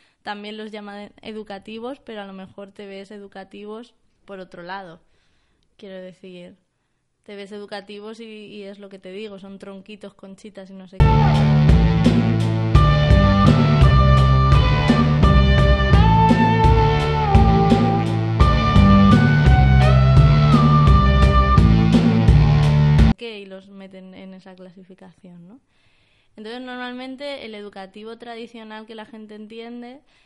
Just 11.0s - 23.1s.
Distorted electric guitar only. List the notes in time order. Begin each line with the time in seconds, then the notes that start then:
11.00 D2
11.68 A2
12.75 D2
13.10 G2
13.45 D2
13.81 C3
14.52 D2
15.22 C3
15.92 A2
16.63 D2
17.34 A2
18.39 D2
18.75 G2
19.11 D2
19.46 C3
20.16 D2
20.87 C3
21.57 A2
22.28 D2
22.99 A2